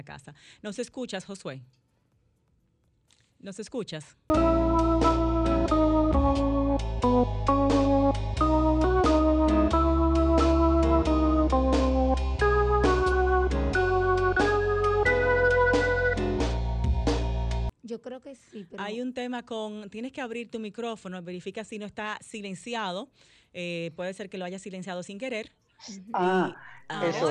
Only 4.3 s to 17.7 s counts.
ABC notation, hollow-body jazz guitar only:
X:1
M:4/4
L:1/8
Q:"Swing" 1/4=90
K:Abdor
V:1 name="Hollow-body jazz guitar"
[A,D_F] z2 [=G,CD] z4 | z6 z [A,C_F] | z3 [_F,B,]3 z2 | z3 [^D,^G,^C] z4 |
[F,CEA] z2 [A,=DG] z4 |]